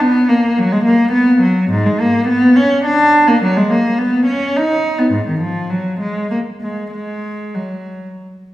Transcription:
0.01 0.29 B3 loud
0.28 0.57 A#3 medium
0.58 0.72 F#3 medium
0.72 0.86 G#3 medium
0.85 1.13 A#3 loud
1.13 1.41 B3 loud
1.42 1.71 F#3 medium
1.70 1.86 G#2 loud
1.86 2.01 G#3 medium
2.00 2.29 A#3 loud
2.28 2.56 B3 loud
2.56 2.85 C#4 loud
2.85 3.27 D4 loud
3.28 3.42 A#3 medium
3.42 3.56 F#3 loud
3.57 3.71 G#3 medium
3.70 3.99 A#3 medium
3.99 4.28 B3 medium
4.26 4.56 C#4 medium
4.56 5.00 D#4 loud
4.99 5.14 B3 medium
5.12 5.28 G#2 medium
5.28 5.43 D#3 medium
5.41 5.71 F3 medium
5.70 6.01 F#3 medium
6.01 6.31 G#3 medium
6.31 6.39 A#3 medium
6.61 6.90 G#3 medium
6.91 7.53 G#3 medium
7.55 8.16 F#3 medium

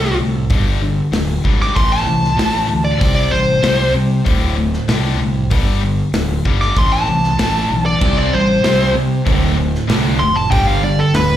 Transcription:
0.00 0.11 C2 medium
0.00 0.16 D2 medium
0.00 0.17 A2 loud
0.00 0.17 D3 medium
0.00 0.16 A4 medium
0.18 0.44 C2 medium
0.18 0.47 D2 medium
0.18 0.47 A2 medium
0.50 1.00 G1 medium
0.50 0.80 G2 medium
0.50 0.80 D3 loud
0.50 0.80 G3 medium
0.50 kick loud
0.50 open hi-hat medium
0.82 1.10 G2 medium
0.82 1.10 D3 medium
1.12 1.37 D1 medium
1.12 1.41 G2 medium
1.12 1.41 D3 medium
1.12 snare loud
1.12 open hi-hat medium
1.44 1.69 G#1 medium
1.44 1.74 G2 medium
1.44 1.74 D3 loud
1.44 1.74 G3 loud
1.44 kick medium
1.62 1.76 D6 medium
1.62 snare soft
1.75 2.01 A1 medium
1.75 2.04 A2 medium
1.75 2.04 E3 medium
1.75 2.06 A3 medium
1.75 1.91 C6 medium
1.75 kick loud
1.75 open hi-hat medium
1.92 2.83 A5 medium
2.05 2.31 C2 medium
2.05 2.35 A2 medium
2.05 2.35 E3 medium
2.25 snare soft
2.37 2.63 A1 loud
2.37 2.67 A2 medium
2.37 2.68 E3 medium
2.37 2.68 A3 loud
2.37 snare loud
2.37 open hi-hat medium
2.68 2.94 D2 medium
2.68 2.98 A2 medium
2.68 2.98 E3 medium
2.85 3.14 D5 medium
2.98 3.26 C2 loud
2.98 3.29 C3 medium
2.98 3.30 G3 medium
2.98 3.30 C4 loud
2.98 kick loud
2.98 open hi-hat medium
3.15 3.31 D5 loud
3.31 3.57 A1 medium
3.31 3.60 C3 medium
3.31 3.60 G3 medium
3.31 3.93 C5 loud
3.62 3.88 C2 loud
3.62 3.93 C3 medium
3.62 3.93 G3 loud
3.62 3.94 C4 loud
3.62 snare loud
3.62 open hi-hat medium
3.94 4.19 C3 medium
3.94 4.23 C3 medium
3.94 4.23 G3 medium
4.25 4.76 D1 medium
4.25 4.55 D2 medium
4.25 4.55 A2 loud
4.25 4.56 D3 medium
4.25 kick loud
4.25 open hi-hat medium
4.57 4.86 D2 medium
4.57 4.86 A2 medium
4.73 snare soft
4.88 5.13 C2 medium
4.88 5.18 D2 medium
4.88 5.18 A2 medium
4.88 5.19 D3 medium
4.88 snare loud
4.88 open hi-hat medium
5.19 5.44 C2 medium
5.19 5.48 D2 medium
5.19 5.48 A2 medium
5.50 6.01 G1 medium
5.50 5.80 G2 medium
5.50 5.81 D3 medium
5.50 5.82 G3 loud
5.50 kick loud
5.50 open hi-hat medium
5.82 6.11 G2 medium
5.82 6.11 D3 medium
6.13 6.38 D1 medium
6.13 6.43 G2 medium
6.13 6.43 D3 medium
6.13 snare loud
6.13 open hi-hat medium
6.45 6.70 G1 medium
6.45 6.75 G2 medium
6.45 6.75 D3 medium
6.45 6.76 G3 loud
6.45 kick medium
6.61 6.78 D6 medium
6.61 snare soft
6.76 7.01 A1 medium
6.76 7.07 A2 medium
6.76 7.07 E3 medium
6.76 7.07 A3 medium
6.76 6.93 C6 medium
6.76 kick loud
6.76 open hi-hat medium
6.92 7.84 A5 loud
7.08 7.33 C2 medium
7.08 7.36 A2 medium
7.08 7.37 E3 medium
7.24 snare soft
7.38 7.63 A1 medium
7.38 7.69 A2 medium
7.38 7.69 E3 medium
7.38 7.70 A3 loud
7.38 snare loud
7.38 open hi-hat medium
7.70 7.95 B1 medium
7.70 7.99 A2 medium
7.70 7.99 E3 medium
7.86 8.16 D5 medium
8.01 8.26 C2 medium
8.01 8.31 C3 medium
8.01 8.31 G3 medium
8.01 8.32 C4 medium
8.01 kick loud
8.01 crash loud
8.18 8.33 D5 medium
8.33 8.58 A1 medium
8.33 8.62 C3 medium
8.33 8.62 G3 medium
8.33 8.94 C5 loud
8.64 8.89 C2 medium
8.64 8.94 C3 medium
8.64 8.94 G3 medium
8.64 8.95 C4 loud
8.64 snare loud
8.64 open hi-hat medium
8.95 9.20 C3 medium
8.95 9.24 C3 medium
8.95 9.24 G3 medium
9.25 9.75 D1 medium
9.25 9.56 D2 medium
9.25 9.56 A2 medium
9.25 9.56 D3 loud
9.25 kick loud
9.25 open hi-hat medium
9.57 9.86 D2 medium
9.57 9.86 A2 medium
9.75 snare soft
9.87 10.14 C2 medium
9.87 10.18 D2 medium
9.87 10.18 A2 loud
9.87 10.18 D3 loud
9.87 snare loud
9.87 open hi-hat medium
10.19 10.45 F1 medium
10.19 10.48 D2 medium
10.19 10.49 A2 medium
10.19 10.35 C6 loud
10.36 10.51 A5 medium
10.50 11.01 G1 loud
10.50 10.80 G2 medium
10.50 10.81 D3 loud
10.50 10.81 G3 loud
10.50 10.67 G5 medium
10.50 kick loud
10.50 open hi-hat medium
10.67 10.82 F5 medium
10.82 11.11 G2 medium
10.82 11.11 D3 medium
10.82 10.99 D5 medium
10.99 11.14 A4 loud
11.14 11.37 D1 loud
11.14 11.37 G2 medium
11.14 11.37 D3 medium
11.14 11.37 B4 loud
11.14 snare loud
11.14 open hi-hat medium

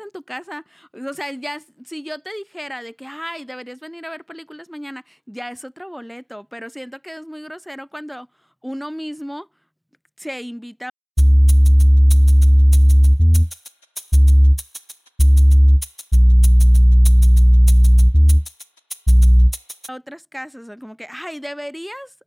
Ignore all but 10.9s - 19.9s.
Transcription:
11.17 13.13 C#2 medium
11.17 shaker soft
11.49 shaker medium
11.66 shaker soft
11.80 shaker soft
12.11 shaker medium
12.28 shaker soft
12.42 shaker soft
12.73 shaker medium
12.90 shaker soft
13.04 shaker soft
13.19 13.42 E2 medium
13.35 shaker medium
13.51 shaker soft
13.66 shaker soft
13.97 shaker medium
14.12 14.51 C#2 loud
14.12 shaker soft
14.28 shaker soft
14.58 shaker medium
14.75 shaker soft
14.89 shaker soft
15.19 15.75 C#2 medium
15.19 shaker medium
15.37 shaker soft
15.51 shaker soft
15.82 shaker medium
15.99 shaker soft
16.12 18.07 B1 medium
16.12 shaker soft
16.44 shaker medium
16.61 shaker soft
16.75 shaker soft
17.06 shaker medium
17.22 shaker soft
17.37 shaker soft
17.68 shaker medium
17.84 shaker soft
17.99 shaker soft
18.14 18.37 D2 medium
18.29 shaker medium
18.46 shaker soft
18.60 shaker soft
18.91 shaker medium
19.07 19.46 B1 loud
19.07 shaker soft
19.22 shaker soft
19.53 shaker medium
19.70 shaker soft
19.84 shaker soft

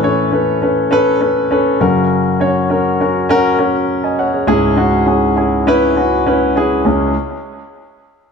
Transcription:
0.00 1.76 A2 medium
0.00 1.76 E3 medium
0.00 0.03 C#4 medium
0.00 0.26 C#4 medium
0.00 0.03 A4 medium
0.00 0.26 A4 medium
0.00 0.33 B4 loud
0.00 0.26 C#5 medium
0.32 0.55 C#4 medium
0.32 0.55 A4 medium
0.32 0.56 B4 medium
0.62 0.85 C#4 medium
0.62 0.85 A4 medium
0.62 0.86 B4 medium
0.91 1.14 C#4 medium
0.91 1.15 A4 medium
0.91 1.15 B4 loud
1.21 1.44 C#4 medium
1.21 1.44 A4 medium
1.21 1.45 B4 medium
1.51 1.74 C#4 medium
1.51 1.75 A4 medium
1.51 1.75 B4 medium
1.80 4.15 F#2 medium
1.80 4.14 C#3 medium
1.80 2.28 C#4 medium
1.80 2.28 F#4 medium
1.80 2.28 A#4 medium
2.40 2.63 C#4 medium
2.40 2.64 F#4 medium
2.40 2.64 C#5 medium
2.70 2.93 C#4 medium
2.70 2.93 F#4 medium
2.70 2.94 A#4 medium
3.00 3.23 C#4 medium
3.00 3.23 F#4 medium
3.00 3.24 A#4 medium
3.29 3.53 C#4 loud
3.29 3.53 F#4 loud
3.29 3.53 A#4 loud
3.59 3.82 C#4 medium
3.59 3.82 F#4 medium
3.59 3.82 A#4 medium
4.04 4.18 D#5 medium
4.04 4.18 G#5 medium
4.19 4.32 C#5 medium
4.19 4.33 F#5 medium
4.33 4.46 G#4 medium
4.33 4.61 C#5 medium
4.47 6.81 C#2 medium
4.47 6.81 G#2 medium
4.47 4.71 C#4 loud
4.47 4.71 E4 medium
4.47 4.71 G#4 loud
4.77 5.00 C#4 medium
4.77 5.01 E4 medium
4.77 5.01 F#4 medium
5.06 5.30 C#4 medium
5.06 5.30 E4 medium
5.06 5.31 G#4 medium
5.37 5.60 C#4 medium
5.37 5.60 E4 medium
5.37 5.61 G#4 medium
5.67 5.90 C#4 loud
5.67 5.90 E4 loud
5.67 5.91 B4 loud
5.96 6.20 C#4 medium
5.96 6.20 E4 medium
5.96 6.20 F#4 medium
6.27 6.50 C#4 medium
6.27 6.50 E4 medium
6.27 6.50 B4 medium
6.56 6.79 C#4 medium
6.56 6.79 E4 medium
6.56 6.80 G#4 loud
6.85 7.13 C#2 medium
6.85 7.13 C#4 medium
6.85 7.13 E4 medium
6.85 7.13 G#4 medium

